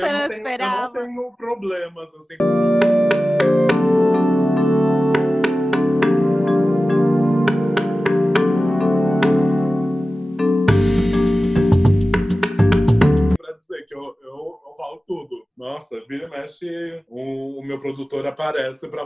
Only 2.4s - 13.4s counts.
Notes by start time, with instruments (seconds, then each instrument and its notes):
Already playing: analog synth pad D3 G3 A#3 F4, soft synth lead D5
2.54 soft synth lead D5
2.82 finger snap, cross-stick
3.11 finger snap, cross-stick
3.40 marimba F3 A#3 D4 G4, soft synth lead C5, finger snap, cross-stick
3.69 marimba F#3 C4 D4 A4, analog synth pad A3 C4 F#4, soft synth lead A4, finger snap, cross-stick
4.14 marimba F#3 C4 D4 A4
4.56 marimba F#3 C4 D4 A4, soft synth lead A4
5.14 finger snap, cross-stick
5.44 finger snap, cross-stick
5.73 marimba F#3 C4 D4 A4, finger snap, cross-stick
6.02 analog synth pad D3 G3 A#3 F4, marimba F3 A#3 D4 G4, finger snap, cross-stick
6.47 marimba F3 A#3 D4 G4
6.90 marimba F3 A#3 D4 G4
7.48 finger snap, cross-stick
7.77 finger snap, cross-stick
8.06 marimba F3 A#3 D4 G4, finger snap, cross-stick
8.35 analog synth pad D3 A3 C4 F#4, marimba F#3 C4 D4 A4, finger snap, cross-stick
8.80 marimba F#3 C4 D4 A4
9.22 marimba F#3 C4 D4 A4, finger snap, cross-stick
10.39 marimba F#3 C4 D4 A4
10.68 log drum bass G1, marimba F3 A#3 D4 G4, finger snap, cross-stick, crash, low conga, shaker
10.84 shaker
10.97 high conga, shaker
11.13 marimba F3 A#3 D4 G4, shaker
11.27 shaker
11.43 high conga, shaker
11.55 marimba F3 A#3 D4 G4, high conga, low conga, shaker
11.72 log drum bass F1, shaker
11.85 log drum bass G1, low conga, shaker
12.01 shaker
12.14 finger snap, cross-stick, high conga, shaker
12.30 high conga, shaker
12.43 finger snap, cross-stick, shaker
12.59 log drum bass G1, marimba F3 A#3 D4 G4, high conga, shaker
12.72 finger snap, cross-stick, high conga, shaker
12.88 log drum bass A1, shaker
13.01 log drum bass D2, marimba F#3 C4 D4 A4, finger snap, cross-stick, low conga, shaker
13.17 shaker
13.30 high conga, shaker